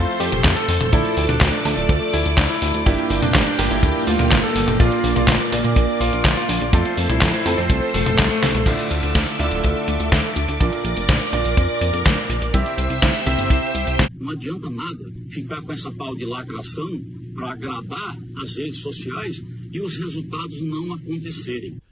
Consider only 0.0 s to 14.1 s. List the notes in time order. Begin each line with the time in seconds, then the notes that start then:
Already playing: F3 A3 C4 F4 A4 C5 C6
0.20 F2 G4, open hi-hat
0.32 F1, closed hi-hat, high tom
0.44 F2, kick, snare, clap, closed hi-hat
0.56 A4, closed hi-hat
0.69 F2, open hi-hat
0.81 F1, closed hi-hat, high tom
0.92 D2 F3 A3 D4 E4 A4 D5 D6, kick, closed hi-hat
1.05 closed hi-hat
1.17 D2, open hi-hat
1.29 D2 D4, closed hi-hat, high tom
1.41 D2, kick, snare, clap, closed hi-hat
1.53 closed hi-hat
1.65 D2 F3 A3 D4 A4, open hi-hat
1.77 D1, closed hi-hat
1.89 D2, kick, closed hi-hat
2.13 D2 E4, open hi-hat
2.26 D2, closed hi-hat
2.37 D2, kick, snare, clap, closed hi-hat
2.50 E4
2.62 D2, open hi-hat
2.74 D2, closed hi-hat
2.86 G1 G2 F3 A#3 D4 E4 G4 G5, kick, closed hi-hat
2.98 closed hi-hat
3.10 G1, open hi-hat
3.22 F1 D4, closed hi-hat, high tom
3.35 G1, kick, snare, clap, closed hi-hat
3.47 D4, closed hi-hat
3.59 G1 G2 F3 A#3 D4 G4, open hi-hat
3.71 G1 E4, closed hi-hat
3.83 D2, kick, closed hi-hat
4.07 D2 F4, open hi-hat
4.19 D2, closed hi-hat, high tom
4.31 G1, kick, snare, clap, closed hi-hat
4.44 A4
4.56 G1, open hi-hat
4.68 G1, closed hi-hat, high tom
4.80 A#1 A#2 A#3 D4 F4 D5 D6, kick, closed hi-hat
4.92 closed hi-hat
5.04 A#1, open hi-hat
5.16 A#1 F4, closed hi-hat, high tom
5.28 A#1, kick, snare, clap, closed hi-hat
5.40 closed hi-hat
5.52 A#1 A#2 A#3 D4 F4 D5, open hi-hat
5.64 A#2, closed hi-hat
5.76 A#1, kick, closed hi-hat
6.01 A#1 F4, open hi-hat
6.13 A#1, closed hi-hat
6.25 A#1, kick, snare, clap, closed hi-hat
6.37 F4
6.49 A#1, open hi-hat
6.61 A#1, closed hi-hat
6.73 F2 F3 A3 C4 F4 A4 C5 C6, kick, closed hi-hat
6.85 closed hi-hat
6.97 F2, open hi-hat
7.09 C2 E4, closed hi-hat, high tom
7.22 F2, kick, snare, clap, closed hi-hat
7.34 E4, closed hi-hat
7.46 F2 F3 A3 C4 A4, open hi-hat
7.58 F2 C4, closed hi-hat
7.70 C2, kick, closed hi-hat
7.94 F1 A3, open hi-hat, high tom
8.06 F1, closed hi-hat, high tom
8.18 C2, kick, snare, clap, closed hi-hat
8.30 A3, closed hi-hat
8.43 C2, snare, open hi-hat
8.55 C2, closed hi-hat, high tom
8.66 D2 D3 A3 E4 F4 A4 D5 E5 D6, kick, closed hi-hat, crash
8.79 closed hi-hat
8.91 D2, closed hi-hat
9.03 D2, closed hi-hat
9.15 D2, kick, snare, closed hi-hat
9.27 closed hi-hat
9.39 D2 D3 A3 E4 F4 D5, closed hi-hat
9.51 D1, closed hi-hat
9.64 D2, kick, closed hi-hat
9.88 D2, closed hi-hat
10.00 D2, closed hi-hat
10.12 D2, kick, snare, closed hi-hat
10.36 D2, closed hi-hat
10.48 D2, closed hi-hat
10.60 A#1 A#2 A#3 D4 F4 A#4 D5 D6, kick, closed hi-hat
10.73 closed hi-hat
10.84 A#1, closed hi-hat
10.97 F1, closed hi-hat
11.09 A#1, kick, snare, closed hi-hat
11.21 closed hi-hat
11.33 A#1 A#2 A#3 D4 F4 D5, closed hi-hat
11.45 A#1, closed hi-hat
11.57 F2, kick, closed hi-hat
11.81 F2, closed hi-hat
11.93 F2, closed hi-hat
12.06 A#1, kick, snare, closed hi-hat
12.29 A#1, closed hi-hat
12.42 A#1, closed hi-hat
12.54 C2 C3 C4 E4 G4 C5 E5 G5 E6, kick, closed hi-hat
12.66 closed hi-hat
12.78 C2, closed hi-hat
12.90 C2, closed hi-hat
13.02 C2, kick, snare, closed hi-hat
13.15 closed hi-hat
13.26 C2 C3 C4 E4 G4 E5, closed hi-hat
13.38 G1, closed hi-hat
13.50 C2, kick, closed hi-hat
13.75 C2, closed hi-hat
13.87 C2, closed hi-hat
13.99 C2, kick, snare, closed hi-hat